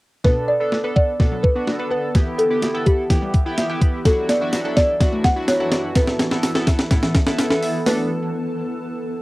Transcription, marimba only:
0.24 B4
0.48 D5
0.96 D5
1.43 B4
1.91 B4
2.38 A4
2.86 G4
4.05 A4
4.29 D5
4.77 D5
5.24 F#5
5.48 C#5
5.96 B4
7.86 B4

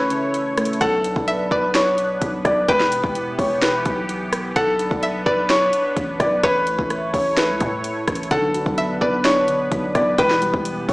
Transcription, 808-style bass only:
0.81 B1
1.16 B1
1.51 B1
2.22 B1
2.45 B1
2.68 E1
3.04 E1
3.39 E1
3.86 B1
4.56 B1
4.91 B1
5.26 B1
5.97 A1
6.20 B1
6.43 A1
6.79 A1
7.14 A1
7.49 C#2
7.61 A2
8.08 A1
8.31 B1
8.66 B1
9.01 B1
9.72 B1
9.95 B1
10.18 E1
10.54 E1
10.89 E1

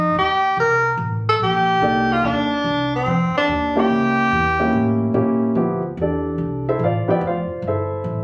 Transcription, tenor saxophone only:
Already playing: D#4
0.19 G4
0.60 A#4
1.29 A4
1.43 G4
2.12 F4
2.26 D4
2.96 C4
3.37 D4
3.80 G4

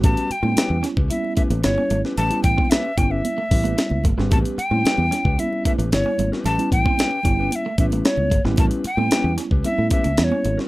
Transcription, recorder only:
0.04 A5
0.32 G5
1.11 E5
1.36 E5
1.63 C#5
2.18 A5
2.43 G5
2.65 G5
2.70 E5
2.97 G5
3.11 E5
4.32 A5
4.58 G5
5.39 E5
5.66 E5
5.94 C#5
6.46 A5
6.73 G5
7.52 E5 G5
7.80 E5
8.05 C#5
8.59 A5
8.87 G5
9.66 E5
9.92 E5
10.19 E5
10.24 C#5

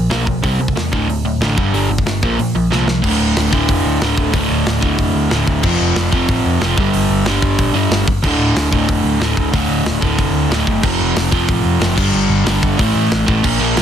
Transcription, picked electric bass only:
0.12 B1
0.44 C2
0.60 C2
0.76 E2
0.93 D1
1.08 D1
1.25 D1
1.40 A1
1.58 G1
1.73 G1
1.89 G1
2.06 G1
2.23 A#1
2.39 A#2
2.55 A#1
2.72 C2
3.04 D1
3.20 D1
3.36 D1
3.53 D1
3.69 F1
3.85 D2
4.02 D1
4.18 D1
4.34 D1
4.51 D1
4.67 D1
4.83 D1
4.99 F1
5.15 D2
5.31 D1
5.48 D1
5.64 F1
5.81 F1
5.96 F1
6.12 F1
6.29 A1
6.46 F2
6.62 F1
6.77 G1
6.94 G1
7.10 G1
7.26 G1
7.42 G1
7.59 A#1
7.74 G2
7.91 G1
8.08 G1
8.24 D1
8.39 D1
8.56 D1
8.72 D1
8.89 F1
9.04 D2
9.21 D1
9.37 D1
9.54 D1
9.69 D1
9.85 D1
10.02 D1
10.19 F1
10.34 D2
10.50 D1
10.67 G1
10.84 F1
11.00 F1
11.16 F1
11.32 F1
11.49 A1
11.65 F2
11.80 F#1
11.98 G1
12.14 G1
12.29 G1
12.46 G1
12.63 G1
12.79 A1
12.95 A2
13.11 A1
13.28 A1
13.44 A#1
13.60 A#1
13.77 A#1

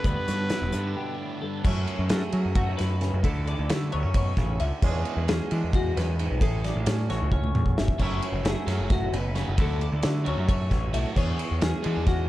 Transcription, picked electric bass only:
0.04 D2
0.29 G2
0.62 E1
0.74 G2
1.65 F#2
1.99 F#2
2.11 F#2
2.33 F#3
2.45 F#2
2.80 F#2
3.14 F#2
3.23 D2
3.59 D2
3.70 D3
3.94 D2
4.04 F#2
4.37 A1
4.61 C#2
4.82 E2
5.17 E2
5.30 E2
5.52 E3
5.64 E2
5.97 E2
6.31 B1
6.41 A1
6.76 A1
6.87 A2
7.10 A1
7.22 C#2
7.55 E2
7.79 G1
7.99 F#1
8.32 F#1
8.43 F#1
8.67 F#2
8.79 F#1
9.13 F#1
9.48 F#1
9.58 D2
9.93 D2
10.05 D3
10.27 D2
10.38 F#2
10.71 A1
10.94 B1
11.16 E2
11.51 E2
11.62 E2
11.86 E3
11.97 E2

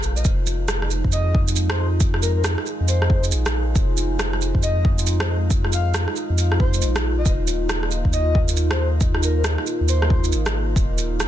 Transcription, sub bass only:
0.03 A#1
0.25 F1
1.04 F2
2.80 F2
3.32 A#1
3.76 F1
4.55 F2
6.29 F2
6.82 A#1
7.26 D#1
8.05 D#2
9.80 D#2
10.32 G#1
10.76 D#1

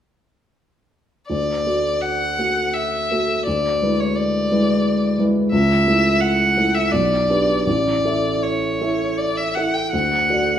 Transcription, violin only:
1.29 D5
2.01 F#5
2.74 E5
3.46 D5
4.00 C#5
4.15 D5
5.53 E5
6.20 F#5
6.74 E5
6.92 D5
7.65 D5
8.42 C#5
9.17 D5
9.37 E5
9.55 F#5
9.74 G5
9.92 F#5

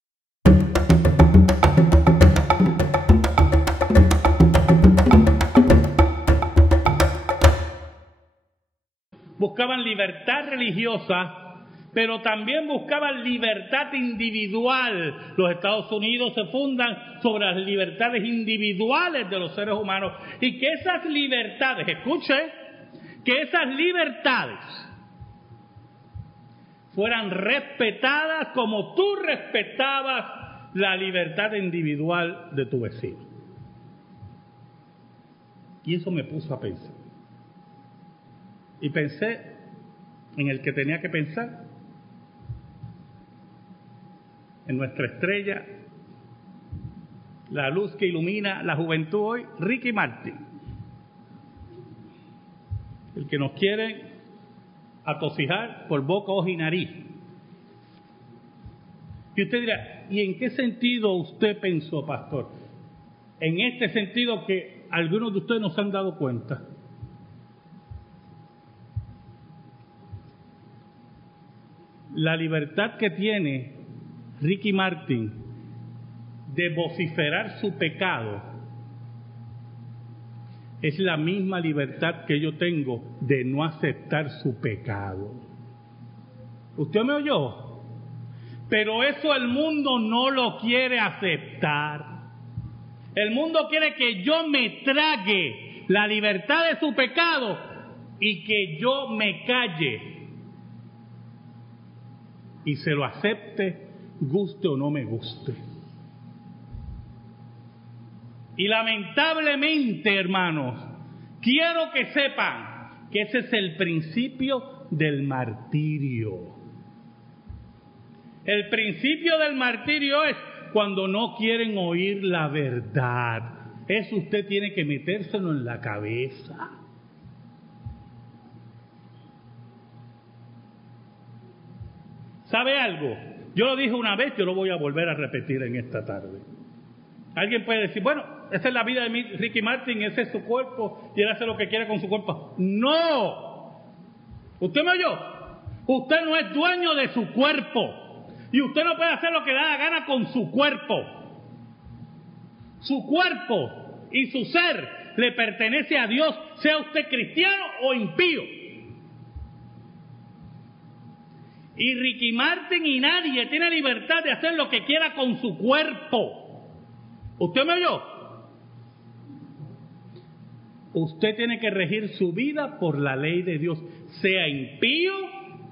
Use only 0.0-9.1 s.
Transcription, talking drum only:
0.46 F#3
0.89 E3
1.19 E3
1.34 F#3
1.77 E3
2.07 E3
2.21 F#3
2.60 F#3
2.66 E3
3.10 A3
3.90 A3
3.97 F#3
4.40 E3
4.69 E3
4.84 F#3
5.06 B3
5.13 A3
5.57 B3
5.71 A3

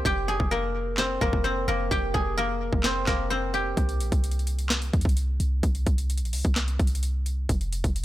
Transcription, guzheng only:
Already playing: A#3 C4 A#4 C5
0.05 G4 G5
0.28 G#4 G#5
0.51 A#3 A#4
0.98 C4 C5
1.21 A#3 A#4
1.44 C4 C5
1.68 A#3 A#4
1.91 G4 G5
2.14 G#4 G#5
2.38 A#3 A#4
2.85 C4 C5
3.07 A#3 A#4
3.30 C4 C5
3.54 G4 G5

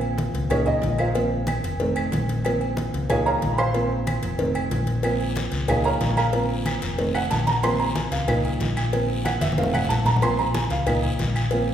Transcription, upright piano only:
Already playing: F3 A#3 C4
0.50 F3 A#3 C#4 D#4 G#4 A#4 C#5
0.67 D#4 D#5
0.99 F4 A#4 C5 F5
1.14 F3 A#3 C4
1.80 D#3 A3 C4
2.44 F3 A#3 C4
3.09 F3 A#3 D#4 G#4 C#5 F5 G#5
3.26 A#4 C#5 F5 A#5
3.54 B5
3.58 C5 F5 C6
3.74 F3 A#3 C4
4.39 D#3 A3 C4
5.03 F3 A#3 C4
5.68 F3 A#3 D#4 G#4 C#5 F5 G#5
5.85 A#4 C#5 F5 A#5
6.17 A#4 F5 A#5
6.33 F3 A#3 C4
6.98 D#3 A3 C4
7.15 F#5
7.31 A5
7.47 A#5
7.63 F3 A#3 C4 C6
7.80 A#5
7.95 G#5
8.12 F5
8.27 F3 A#3 D#4
8.92 F3 A#3 C4
9.25 F#5
9.41 E5
9.57 D#3 A3 C4 F5
9.74 F#5
9.89 A5
10.06 A#5
10.22 F3 A#3 C4 C6
10.39 A#5
10.55 G#5
10.71 F5
10.86 F3 A#3 D#4
11.52 F3 A#3 C4

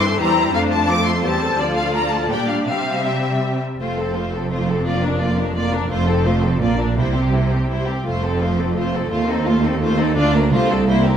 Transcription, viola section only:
Already playing: E3 C4
0.20 G3 E4
0.37 G3
0.56 A3 D4
0.90 A3 C4
1.25 G3 C4
1.60 F3 F4
1.95 F3
2.31 G3 D4
2.68 G3 C4
3.80 A3
3.99 C4
4.17 A3
4.35 C4
4.52 A3
4.69 C4
4.87 A#3
5.04 D4
5.21 A#3
5.40 D4
5.56 A#3
5.73 D4
5.92 A3
6.09 C4
6.27 A3
6.44 C4
6.62 A#3
6.80 D4
6.98 G3
7.16 C4
7.33 G3
7.52 C4
7.70 G3
7.88 C4
8.07 A3
8.24 C4
8.42 A3
8.60 C4
8.77 A3
8.94 C4
9.12 A3
9.29 C4
9.46 A3
9.63 C4
9.81 A3
9.98 C4
10.17 D4
10.34 A#3
10.52 A3
10.70 C4
10.88 A#3
11.06 C4

